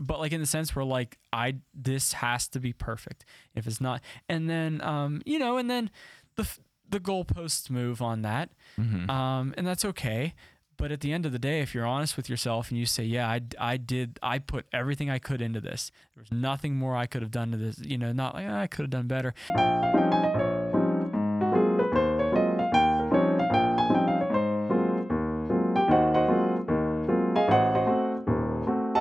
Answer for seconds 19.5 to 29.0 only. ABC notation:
X:1
M:4/4
L:1/8
Q:"Swing" 1/4=151
K:Ab
V:1 name="Grand piano"
g f (3g a e d4 | z _G A _c =c d e f | g B d f g a (3g f d | c4 z3 [Gg] |
[_Gce_g] [Gceg]2 z4 [Aefa] | [^Fce^f] [Fcef]2 z4 [=Aef=a] |]
V:2 name="Grand piano" clef=bass
B,,,2 [F,G,CDE] z B,,,2 [F,G,CDE] z | A,,2 [_G,A,B,CF] z E,,2 [G,A,B,CF] z | E,,2 [F,G,CDE] z [B,,,B,,]2 [F,G,CDE] z | A,,2 [_G,A,B,CF] z E,,2 [G,A,B,CF] z |
[E,,E,]2 [_G,A,B,CF] z [E,,E,]2 [G,A,B,CF] z | =A,,,2 [=A,C^F] z [E,,,E,,]2 [A,CF] z |]